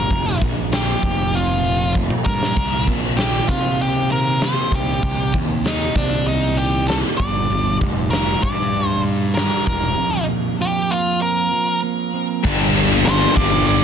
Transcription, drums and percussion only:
0.10 kick, open hi-hat
0.42 kick, open hi-hat
0.72 snare, open hi-hat
1.03 kick, open hi-hat
1.33 open hi-hat
1.64 open hi-hat
1.95 kick
2.10 mid tom
2.26 kick
2.43 snare
2.56 kick, open hi-hat, crash
2.87 kick, open hi-hat
3.17 snare, open hi-hat
3.48 kick, open hi-hat
3.80 open hi-hat
4.10 open hi-hat
4.41 snare, open hi-hat
4.72 kick, open hi-hat
5.03 kick, open hi-hat
5.34 kick, open hi-hat
5.65 snare, open hi-hat
5.95 kick, open hi-hat
6.26 open hi-hat
6.58 open hi-hat
6.89 snare, open hi-hat
7.20 kick, open hi-hat
7.50 open hi-hat
7.81 kick, open hi-hat
8.12 snare, open hi-hat
8.43 kick, open hi-hat
8.74 open hi-hat
9.05 open hi-hat
9.36 snare, open hi-hat
9.67 kick, open hi-hat
12.45 kick, crash
12.75 crash
13.06 snare, crash
13.37 kick, crash
13.67 crash

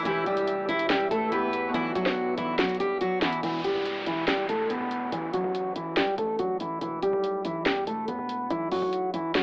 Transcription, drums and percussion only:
0.05 closed hi-hat
0.26 closed hi-hat
0.37 closed hi-hat
0.48 closed hi-hat
0.69 closed hi-hat
0.79 closed hi-hat
0.90 finger snap, snare, closed hi-hat
1.11 closed hi-hat
1.32 closed hi-hat
1.53 closed hi-hat
1.74 closed hi-hat
1.95 closed hi-hat
2.06 cross-stick, snare
2.38 closed hi-hat
2.59 finger snap, snare, closed hi-hat
2.64 closed hi-hat
2.69 closed hi-hat
2.75 closed hi-hat
2.80 closed hi-hat
3.01 closed hi-hat
3.22 finger snap, snare, closed hi-hat, open hi-hat
3.33 closed hi-hat
3.43 closed hi-hat
3.64 closed hi-hat
3.86 closed hi-hat
4.07 closed hi-hat
4.28 finger snap, snare, closed hi-hat
4.49 closed hi-hat
4.70 closed hi-hat
4.91 closed hi-hat
5.12 closed hi-hat
5.33 closed hi-hat
5.55 closed hi-hat
5.76 closed hi-hat
5.97 finger snap, snare, closed hi-hat
6.18 closed hi-hat
6.39 closed hi-hat
6.60 closed hi-hat
6.81 closed hi-hat
7.02 closed hi-hat
7.24 closed hi-hat
7.45 closed hi-hat
7.66 finger snap, snare, closed hi-hat
7.87 closed hi-hat
8.08 closed hi-hat
8.29 closed hi-hat
8.50 closed hi-hat
8.72 open hi-hat
8.93 closed hi-hat
9.14 closed hi-hat
9.35 finger snap, snare, closed hi-hat

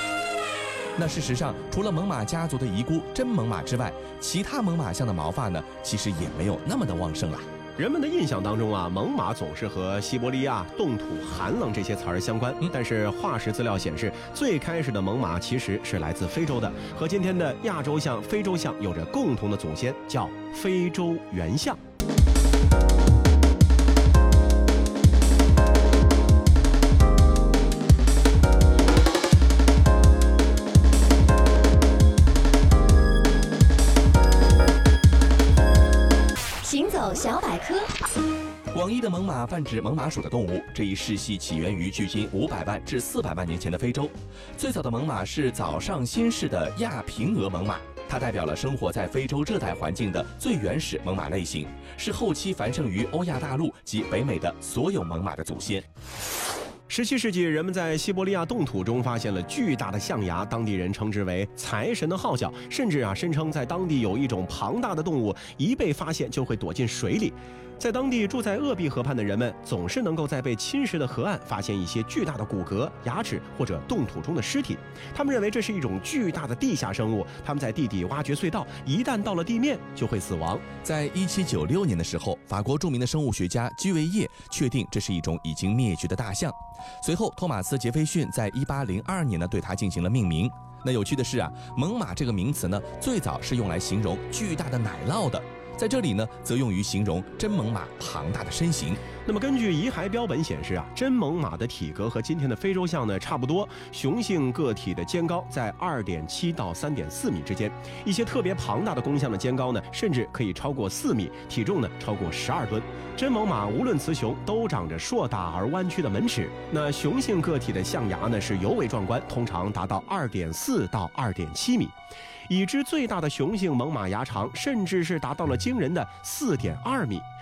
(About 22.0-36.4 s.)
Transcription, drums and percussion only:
22.09 snare
22.18 kick, ride
22.27 snare
22.36 snare, open hi-hat
22.45 snare
22.53 snare, ride
22.63 kick
22.71 ride
22.81 ride
22.89 ride
22.99 snare
23.07 kick, ride
23.25 snare, ride
23.43 snare, ride
23.61 kick, ride
23.70 snare
23.79 snare, ride
23.88 snare
23.97 snare, ride
24.06 kick
24.14 ride
24.32 kick, ride
24.50 ride
24.68 snare, ride
24.86 ride
24.95 snare
25.04 kick, ride
25.13 snare
25.22 snare, open hi-hat
25.31 snare
25.39 snare, ride
25.49 kick
25.57 ride
25.67 ride
25.75 snare, ride
25.85 snare
25.93 snare, ride
26.02 kick
26.11 snare, ride
26.29 ride
26.47 kick, ride
26.56 snare
26.65 snare, ride
26.74 snare
26.83 snare, ride
26.92 kick
27.00 ride
27.18 kick, ride
27.36 ride
27.54 snare, ride
27.72 ride
27.81 snare
27.89 kick, ride
27.99 snare
28.07 snare, open hi-hat
28.17 snare
28.25 snare, ride
28.34 kick
28.43 ride
28.53 ride
28.61 kick, ride
28.79 snare, ride
28.88 snare, ride
28.97 snare, ride
29.06 snare, ride
29.15 snare, ride
29.24 snare, ride
29.32 kick, ride
29.42 snare
29.50 snare, ride
29.59 snare
29.68 snare, ride
29.77 kick
29.86 ride
30.04 kick, ride
30.21 ride
30.39 snare, ride
30.57 ride
30.66 snare
30.75 kick, ride
30.84 snare
30.93 snare, open hi-hat
31.02 snare
31.11 snare, ride
31.20 kick
31.28 ride
31.38 ride
31.46 snare, ride
31.56 snare
31.64 snare, ride
31.73 kick
31.82 snare, ride
32.00 ride
32.18 kick, ride
32.27 snare
32.36 snare, ride
32.45 snare
32.54 snare, ride
32.63 kick
32.71 ride
32.89 kick, ride
33.25 snare, ride
33.43 ride
33.52 snare
33.61 kick, ride
33.70 snare
33.79 snare, open hi-hat
33.88 snare
33.96 snare, ride
34.06 kick
34.14 ride
34.24 ride
34.32 ride
34.41 snare
34.50 kick, ride
34.68 snare, ride
34.86 snare, ride
35.04 kick, ride
35.13 snare
35.21 snare, ride
35.31 snare
35.39 snare, ride
35.49 kick
35.57 ride
35.75 kick, ride
35.93 ride
36.11 snare, ride
36.29 ride

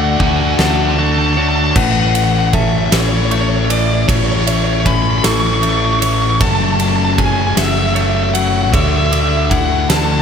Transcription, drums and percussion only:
0.20 kick
0.59 snare
1.76 kick, crash
2.15 ride
2.53 kick, ride
2.92 snare, ride
3.31 ride
3.70 ride
4.09 kick, ride
4.47 ride
4.86 kick, ride
5.24 snare, ride
5.63 ride
6.02 ride
6.41 kick, ride
6.80 ride
7.18 kick, ride
7.57 snare, ride
7.96 ride
8.35 ride
8.74 kick, ride
9.13 ride
9.51 kick, ride
9.90 snare, ride

